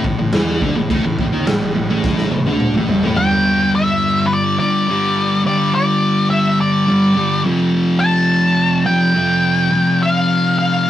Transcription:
0.04 0.18 A1 medium
0.04 0.18 A2 medium
0.04 kick loud
0.18 0.32 A1 medium
0.18 0.33 A2 medium
0.32 0.60 E2 medium
0.32 0.62 E3 loud
0.32 0.62 E4 loud
0.32 snare loud
0.32 crash medium
0.61 0.74 D2 loud
0.61 0.75 D3 loud
0.61 0.75 D4 loud
0.61 kick medium
0.76 0.89 A1 medium
0.76 0.89 A2 medium
0.90 1.03 A1 medium
0.90 1.04 A2 loud
0.90 1.04 A3 loud
0.90 kick loud
0.90 crash medium
1.05 1.18 A1 medium
1.05 1.19 A2 medium
1.19 1.32 A1 medium
1.19 1.32 A2 medium
1.19 kick medium
1.33 1.46 D#2 loud
1.33 1.46 D#3 loud
1.33 1.47 D#4 loud
1.47 1.61 A1 medium
1.47 1.61 A2 medium
1.47 snare loud
1.47 crash medium
1.62 1.75 A1 medium
1.62 1.75 A2 medium
1.76 1.90 A1 medium
1.76 1.89 A2 medium
1.90 2.30 A1 loud
1.90 2.31 A2 medium
1.90 2.32 A3 loud
2.04 kick loud
2.04 snare medium
2.18 snare medium
2.32 2.46 A1 medium
2.32 2.46 A2 medium
2.32 high tom medium
2.46 2.74 D2 loud
2.46 2.74 D3 medium
2.46 2.75 D4 loud
2.46 high tom medium
2.60 mid tom medium
2.74 2.89 A1 loud
2.74 2.89 A2 medium
2.74 2.89 A3 loud
2.74 mid tom medium
2.88 3.03 G1 loud
2.88 3.02 G2 loud
2.88 3.03 G3 loud
2.88 floor tom loud
3.03 3.17 A1 medium
3.03 3.17 A2 medium
3.03 3.17 A3 medium
3.03 floor tom loud
3.17 4.58 G2 loud
3.17 4.59 D3 loud
3.17 4.57 G3 loud
3.17 3.70 G5 loud
3.75 4.27 E5 medium
4.26 4.33 B4 medium
4.33 4.58 D5 medium
4.58 4.86 G2 medium
4.58 4.87 D3 medium
4.58 4.86 G3 medium
4.58 5.41 D5 medium
4.88 5.43 G2 medium
4.88 5.44 D3 medium
4.88 5.45 G3 medium
5.44 6.85 G2 loud
5.44 6.86 D3 loud
5.44 6.86 G3 loud
5.44 5.74 D5 loud
5.75 6.30 D5 medium
6.30 6.60 E5 loud
6.61 7.41 D5 medium
6.87 7.13 G2 medium
6.87 7.15 D3 medium
6.87 7.14 G3 medium
7.15 7.42 G2 medium
7.15 7.43 D3 medium
7.15 7.44 G3 medium
7.44 8.84 F2 loud
7.44 8.86 C3 loud
7.44 8.86 F3 loud
8.00 8.86 A5 loud
8.86 9.13 F2 medium
8.86 9.14 C3 medium
8.86 9.13 F3 medium
8.86 10.04 G5 loud
9.14 9.70 F2 medium
9.14 9.71 C3 medium
9.14 9.70 F3 loud
9.71 10.90 F2 loud
9.71 10.90 C3 loud
9.71 10.90 F3 loud
10.03 10.57 F5 loud
10.59 10.90 F5 medium

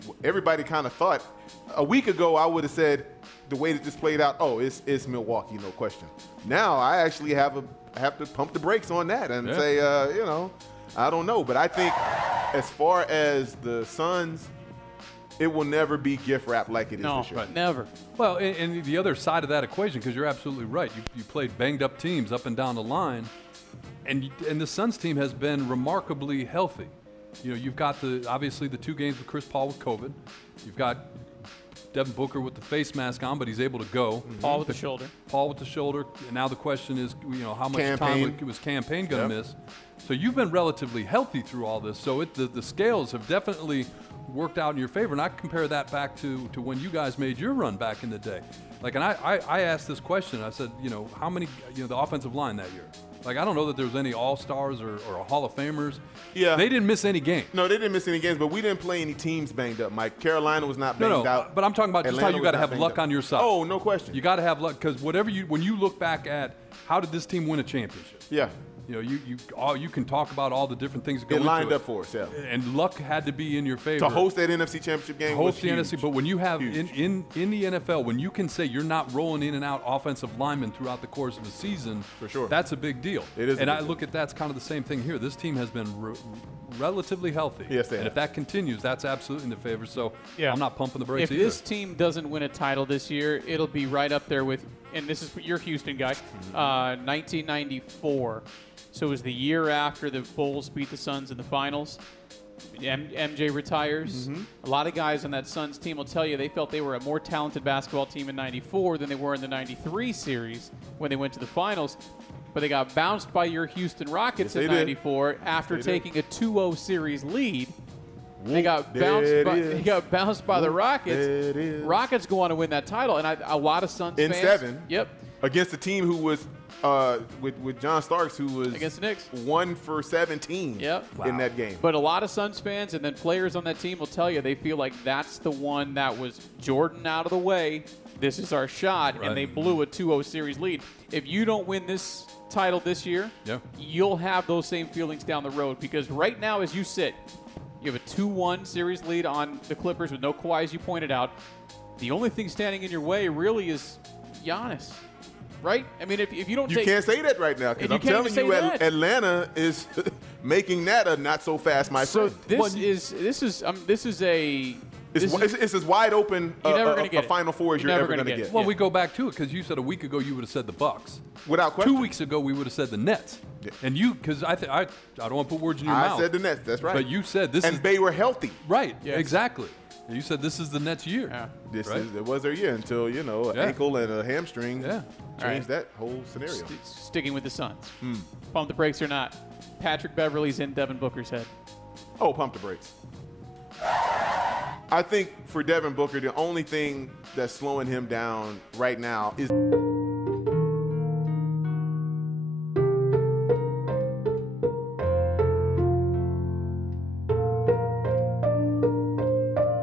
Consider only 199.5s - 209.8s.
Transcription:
199.50 200.56 A#2 medium
199.50 200.56 F3 soft
199.50 200.90 A#3 soft
199.50 200.08 C4 soft
199.50 200.57 D4 soft
199.50 199.76 C5 medium
199.72 200.32 A#4 medium
200.27 200.32 G4 medium
200.46 201.20 A4 medium
200.51 202.81 D#3 medium
200.90 204.12 A#3 soft
201.27 203.51 D#4 medium
201.64 203.19 F#4 soft
202.76 205.07 C3 medium
202.76 203.11 G4 medium
203.13 203.88 G3 soft
203.13 203.52 A4 medium
203.49 206.22 D#4 medium
203.49 203.89 A#4 medium
203.88 205.07 G3 medium
203.88 203.96 C5 medium
204.25 204.34 A4 medium
204.63 205.02 A#4 medium
204.99 207.35 F2 medium
204.99 205.35 C5 medium
205.39 207.35 C3 soft
205.39 205.74 A4 medium
205.77 207.35 F3 soft
205.77 206.88 F4 medium
206.14 207.35 A3 soft
207.29 209.56 A#2 medium
207.29 207.69 A4 medium
207.66 209.63 F3 soft
207.66 208.07 A#4 medium
208.05 209.82 A#3 soft
208.05 208.13 C5 medium
208.43 209.82 D4 medium
208.43 208.83 D5 medium
208.83 209.22 A#4 medium
209.18 209.58 C5 medium
209.56 209.82 A#2 medium
209.56 209.82 D5 medium

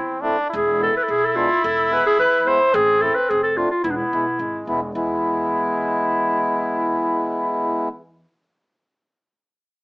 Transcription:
0.00 0.31 E2 medium
0.00 0.23 C4 medium
0.00 0.25 E4 medium
0.21 0.37 A3 medium
0.21 0.37 C4 medium
0.21 0.50 D4 loud
0.21 0.37 E4 medium
0.50 0.86 E1 loud
0.50 2.75 E4 loud
0.55 0.79 G#4 medium
0.79 0.93 G#3 medium
0.79 0.93 B3 medium
0.79 0.93 E4 medium
0.79 0.94 A4 loud
0.97 1.05 B4 medium
1.03 1.11 A4 medium
1.08 1.41 B1 medium
1.08 1.26 G#4 loud
1.24 1.37 A4 medium
1.35 1.49 G#3 medium
1.35 1.49 B3 medium
1.35 1.49 D4 medium
1.35 1.63 F4 loud
1.64 1.97 E1 loud
1.64 1.94 A4 medium
1.89 2.04 G#3 medium
1.89 2.04 B3 medium
1.89 2.04 E4 medium
1.89 2.05 B4 loud
2.06 2.18 G#4 loud
2.19 2.52 E2 medium
2.19 2.48 B4 loud
2.45 2.59 G#3 medium
2.45 2.59 B3 medium
2.45 2.59 E4 medium
2.45 2.76 C5 loud
2.73 3.07 A1 loud
2.73 3.60 C4 loud
2.73 3.03 G#4 loud
3.01 3.15 A3 medium
3.01 3.15 C4 medium
3.01 3.15 E4 medium
3.01 3.16 A4 loud
3.15 3.31 B4 loud
3.30 3.63 F1 loud
3.30 3.42 G#4 medium
3.43 3.59 A4 loud
3.56 3.70 A3 medium
3.56 3.70 C4 medium
3.56 3.70 D4 medium
3.56 3.70 F4 medium
3.70 3.83 F4 medium
3.84 4.00 E1 loud
3.84 4.42 B3 medium
3.84 3.92 E4 medium
3.91 3.97 D4 medium
3.96 4.66 E4 medium
4.12 4.37 B1 medium
4.12 4.25 G#3 medium
4.12 4.25 B3 medium
4.12 4.26 E4 medium
4.39 4.64 G#1 medium
4.39 4.94 G#3 medium
4.67 4.91 E1 medium
4.67 4.80 G#3 medium
4.67 4.80 B3 medium
4.67 4.80 E4 loud
4.94 8.23 E2 medium
4.94 7.88 G#3 medium
4.94 7.89 B3 medium
4.94 7.88 E4 medium
4.94 7.89 E4 medium

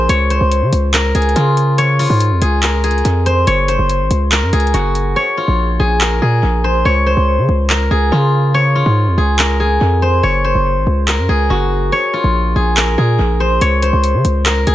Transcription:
0.00 1.14 F4 medium
0.00 1.14 G#4 medium
0.00 0.93 A#4 medium
0.00 0.15 C5 medium
0.09 0.40 C#2 loud
0.09 0.36 C#5 loud
0.09 closed hi-hat medium
0.30 1.84 C5 medium
0.30 closed hi-hat medium
0.41 0.63 C#2 loud
0.52 closed hi-hat medium
0.62 0.72 C#3 loud
0.73 1.13 C#2 loud
0.73 closed hi-hat medium
0.94 2.62 A#4 medium
0.94 clap loud
0.94 closed hi-hat medium
1.15 1.35 C#2 loud
1.15 2.41 G#4 medium
1.15 closed hi-hat medium
1.22 closed hi-hat medium
1.29 closed hi-hat soft
1.36 2.07 C#3 loud
1.36 1.99 F4 medium
1.36 closed hi-hat medium
1.57 closed hi-hat medium
1.78 3.32 C#5 loud
1.78 closed hi-hat medium
1.99 4.52 F4 medium
1.99 open hi-hat medium
2.10 2.33 G#2 loud
2.20 closed hi-hat medium
2.31 2.41 F2 loud
2.42 3.02 C#2 loud
2.42 2.83 G#4 medium
2.42 closed hi-hat medium
2.63 4.31 A#4 medium
2.63 clap loud
2.63 closed hi-hat medium
2.84 4.52 G#4 medium
2.84 closed hi-hat medium
2.91 closed hi-hat medium
2.98 closed hi-hat soft
3.05 3.46 F2 loud
3.05 closed hi-hat medium
3.26 3.53 C5 medium
3.26 closed hi-hat medium
3.47 3.78 F#1 loud
3.47 3.74 C#5 loud
3.47 closed hi-hat medium
3.68 5.22 C5 medium
3.68 closed hi-hat medium
3.79 4.02 F#1 loud
3.89 closed hi-hat medium
4.00 4.10 G#1 loud
4.11 4.44 C#2 loud
4.11 closed hi-hat medium
4.32 6.00 A#4 medium
4.32 clap loud
4.32 closed hi-hat medium
4.42 4.52 F#2 loud
4.53 4.73 C#2 loud
4.53 5.79 G#4 medium
4.53 closed hi-hat medium
4.60 closed hi-hat medium
4.67 closed hi-hat soft
4.74 5.15 F#1 loud
4.74 5.43 F#4 medium
4.74 closed hi-hat medium
4.95 closed hi-hat medium
5.16 6.70 C#5 loud
5.37 7.90 F4 medium
5.48 5.78 A#1 loud
5.80 6.20 A#1 loud
5.80 6.21 G#4 medium
6.01 7.69 A#4 medium
6.01 clap loud
6.22 6.42 A#2 loud
6.22 7.90 G#4 medium
6.43 6.84 A#1 loud
6.64 6.91 C5 medium
6.85 7.16 C#2 loud
6.85 7.12 C#5 loud
7.06 8.60 C5 medium
7.17 7.40 C#2 loud
7.38 7.48 C#3 loud
7.49 7.89 C#2 loud
7.70 9.38 A#4 medium
7.70 clap loud
7.91 8.11 C#2 loud
7.91 9.17 G#4 medium
8.12 8.83 C#3 loud
8.12 8.75 F4 medium
8.54 10.08 C#5 loud
8.75 11.28 F4 medium
8.86 9.09 G#2 loud
9.07 9.17 F2 loud
9.18 9.78 C#2 loud
9.18 9.59 G#4 medium
9.39 11.07 A#4 medium
9.39 clap loud
9.60 11.29 G#4 medium
9.81 10.22 F2 loud
10.02 10.29 C5 medium
10.23 10.54 F#1 loud
10.23 10.50 C#5 loud
10.44 11.98 C5 medium
10.55 10.78 F#1 loud
10.76 10.86 G#1 loud
10.87 11.20 C#2 loud
11.08 12.76 A#4 medium
11.08 clap loud
11.18 11.28 F#2 loud
11.29 11.49 C#2 loud
11.29 12.55 G#4 medium
11.50 11.91 F#1 loud
11.50 12.19 F#4 medium
11.92 13.46 C#5 loud
12.13 14.66 F4 medium
12.24 12.54 A#1 loud
12.56 12.96 A#1 loud
12.56 12.98 G#4 medium
12.77 14.45 A#4 medium
12.77 clap loud
12.98 13.18 A#2 loud
12.98 14.66 G#4 medium
13.19 13.60 A#1 loud
13.40 13.67 C5 medium
13.61 13.92 C#2 loud
13.61 13.88 C#5 loud
13.61 closed hi-hat medium
13.82 14.75 C5 medium
13.82 closed hi-hat medium
13.93 14.16 C#2 loud
14.04 closed hi-hat medium
14.14 14.24 C#3 loud
14.25 14.65 C#2 loud
14.25 closed hi-hat medium
14.46 14.75 A#4 medium
14.46 clap loud
14.46 closed hi-hat medium
14.67 14.75 C#2 loud
14.67 14.75 G#4 medium
14.67 closed hi-hat medium

